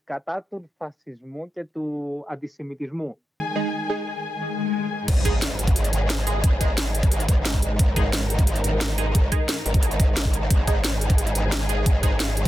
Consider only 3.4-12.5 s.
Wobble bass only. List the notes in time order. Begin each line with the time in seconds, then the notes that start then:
5.08 G#1
5.93 G#1
6.44 G#1
7.28 G#1
7.79 G#1
8.64 G#1
9.15 G#1
9.66 G#1
10.17 G#1
10.51 G#1
11.35 G#1
11.86 G#1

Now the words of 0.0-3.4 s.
Κατά του φασισμού και του αντισημιτισμού.